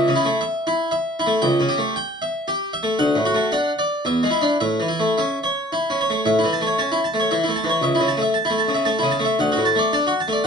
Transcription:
Already playing: E5
0.08 C#3
0.16 E4
0.25 A3
0.41 E5
0.67 E4
0.91 E5
1.20 E4
1.26 A3
1.42 C#2 G5
1.60 C#3
1.69 G4
1.78 A3
1.96 G5
2.22 E5
2.48 G4
2.73 E5
2.83 A3
2.99 D2 F#5
3.15 A2
3.25 F#4
3.35 A3
3.52 D4 F#5
3.79 D5
4.05 E2 E5
4.23 G#3
4.31 E4
4.42 D4
4.60 A2 E5
4.80 E3
4.88 E4
4.99 A3
5.18 C#4 E5
5.44 C#5
5.72 E4
5.90 C#4
6.01 C#5
6.10 A3
6.25 A2 E5
6.39 E4
6.44 E3
6.53 A5
6.61 A3
6.67 C#5
6.78 C#4 A5
6.92 E4
7.04 A5
7.14 A3
7.20 C#5
7.31 E3 E5
7.44 E4
7.48 A3
7.56 A5
7.64 E3
7.69 C#5
7.82 C#2 E5
7.95 E4
8.00 C#3
8.08 A5
8.17 A3
8.22 E5
8.34 A5
8.45 E4
8.50 A3
8.58 A5
8.68 C#3
8.74 E5
8.85 A3 A5
8.99 C#3 E4
9.11 A5
9.19 A3
9.25 E5
9.39 D2 F#5
9.52 F#4
9.57 A2
9.65 A5
9.75 A3 D5
9.93 D4 A5
10.07 F#4
10.20 A5
10.28 A3
10.33 D5

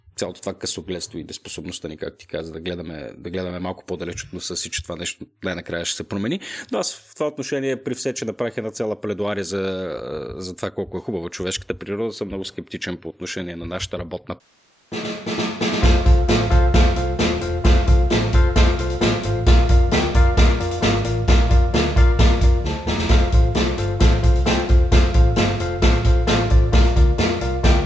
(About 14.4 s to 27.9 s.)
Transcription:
14.92 snare
15.03 snare
15.26 snare
15.38 snare
15.61 snare
15.72 snare
15.82 F1 F4 A4 C5 F5, kick, snare, closed hi-hat
16.05 C2 F4 A4 C5 F5, kick, closed hi-hat
16.28 A1 F4 A4 C5 F5, snare, closed hi-hat
16.50 C2 F4 A4 C5 F5, kick, closed hi-hat
16.74 F2 F4 A4 C5 F5, kick, snare, closed hi-hat
16.96 C2 F4 A4 C5 F5, closed hi-hat
17.19 D#1 F4 A4 C5 F5, snare, closed hi-hat
17.41 E1 F4 A4 C5 F5, closed hi-hat
17.64 F1 F4 A4 C5 F5, kick, snare, closed hi-hat
17.87 C2 F4 A4 C5 F5, kick, closed hi-hat
18.10 A1 F4 A4 C5 F5, snare, closed hi-hat
18.33 F1 F4 A4 C5 F5, kick, closed hi-hat
18.56 F2 F4 A4 C5 F5, kick, snare, closed hi-hat
18.78 C2 F4 A4 C5 F5, closed hi-hat
18.90 closed hi-hat
19.01 A1 F4 A4 C5 F5, snare, closed hi-hat
19.23 G#1 F4 A4 C5 F5, closed hi-hat
19.36 A1
19.46 A#1 A#2 F4 A#4 D5 F5, kick, snare, closed hi-hat
19.69 F2 F4 A#4 D5 F5, kick, closed hi-hat
19.91 D2 F4 A#4 D5 G5, snare, closed hi-hat
20.14 F2 F4 A#4 D5 F5, kick, closed hi-hat
20.37 A#2 F4 A#4 D5 F5, kick, snare, closed hi-hat
20.60 F2 F4 A#4 D5 F5, closed hi-hat
20.71 closed hi-hat
20.81 G#1 F4 A#4 D5 F5, snare, closed hi-hat
21.04 A1 F4 A#4 D5 F5, closed hi-hat
21.27 A#1 A#2 F4 A#4 D5 F5, kick, snare, closed hi-hat
21.49 F2 F4 A#4 D5 F5, kick, closed hi-hat
21.73 D2 F4 A#4 D5 F5, snare, closed hi-hat
21.96 A#1 F4 A#4 D5 F5, kick, closed hi-hat
22.19 A#2 F4 A#4 D5 F5, kick, snare, closed hi-hat
22.41 F2 F4 A#4 D5 F5, kick, closed hi-hat
22.64 D2 C5 A5, snare
22.86 D#1 D5 A#5, snare
22.98 E1, snare
23.09 F1 F4 A4 C5 F5, kick, snare, closed hi-hat
23.32 A1 F4 A4 C5 F5, kick, closed hi-hat
23.54 C2 F4 A4 C5 D5, snare, closed hi-hat
23.78 G1 F4 A4 C5 F5, closed hi-hat
24.00 A1 F4 A4 C5 F5, kick, snare, closed hi-hat
24.22 F4 A4 C5 F5, kick, closed hi-hat
24.34 C2, closed hi-hat
24.46 F4 A4 C5 G5, snare, closed hi-hat
24.68 E1 F4 A4 C5 F5, kick, closed hi-hat
24.92 F1 F4 A4 C5 F5, kick, snare, closed hi-hat
25.14 A1 F4 A4 C5 F5, kick, closed hi-hat
25.36 G1 F4 A4 C5 F5, snare, closed hi-hat
25.60 F1 F4 A4 C5 F5, closed hi-hat
25.82 A1 F4 A4 C5 F5, kick, snare, closed hi-hat
26.04 F4 A4 C5 F5, kick, closed hi-hat
26.17 A#1
26.27 A1 F4 A4 C5 F5, snare, closed hi-hat
26.50 A1 F4 A4 C5 D5, kick, closed hi-hat
26.72 A#1 A#2 F4 A#4 D5 F5, kick, snare, closed hi-hat
26.85 closed hi-hat
26.96 D2 F4 A#4 D5 F5, kick, closed hi-hat
27.18 F2 F4 A#4 D5 F5, snare, closed hi-hat
27.41 C2 F4 A#4 D5 F5, closed hi-hat
27.63 D2 F4 A#4 D5 G5, kick, snare, closed hi-hat

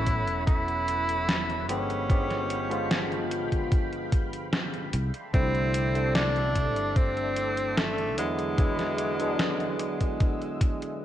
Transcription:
Already playing: A1 F#3 B3 C#4 E4 F#4 A4 C#5 F#5 B5
0.07 kick, closed hi-hat
0.28 E1, closed hi-hat
0.47 E4, kick, closed hi-hat
0.68 closed hi-hat
0.88 closed hi-hat
1.09 closed hi-hat
1.29 snare, closed hi-hat
1.50 closed hi-hat
1.68 G1 D3 F3 G#3 B3 C#4 G4 F5 G5 B5, closed hi-hat
1.90 closed hi-hat
2.09 D3 F3 G#3 B3 G4, kick, closed hi-hat
2.30 snare, closed hi-hat
2.50 closed hi-hat
2.69 D3 F3 G#3 B3 F4, closed hi-hat
2.91 snare, closed hi-hat
3.12 closed hi-hat
3.31 closed hi-hat
3.52 D2, kick, closed hi-hat
3.72 G1, kick, closed hi-hat
3.93 closed hi-hat
4.12 kick, closed hi-hat
4.33 closed hi-hat
4.53 snare, closed hi-hat
4.74 closed hi-hat
4.93 C2 A4 D5 E5 C6, closed hi-hat
5.14 closed hi-hat
5.33 C2 D3 G3 A3 C4 E4, kick, closed hi-hat
5.55 closed hi-hat
5.74 closed hi-hat
5.94 D3 G3 A3 C4 D4, closed hi-hat
6.15 D4, snare, closed hi-hat
6.36 closed hi-hat
6.55 kick, closed hi-hat
6.76 G1, closed hi-hat
6.96 C4, kick, closed hi-hat
7.17 closed hi-hat
7.36 closed hi-hat
7.57 closed hi-hat
7.77 A3, snare, closed hi-hat
7.98 closed hi-hat
8.17 E2 D3 F#3 G#3 B3 E4 G#4 F#5 D6, closed hi-hat
8.39 closed hi-hat
8.58 D3 F#3 G#3 B3 E4, kick, closed hi-hat
8.79 snare, closed hi-hat
8.98 closed hi-hat
9.19 D3 F#3 G#3 B3 D4, closed hi-hat
9.39 snare, closed hi-hat
9.60 closed hi-hat
9.79 E6, closed hi-hat
10.00 kick, closed hi-hat
10.20 E2, kick, closed hi-hat
10.42 closed hi-hat
10.61 kick, closed hi-hat
10.82 closed hi-hat

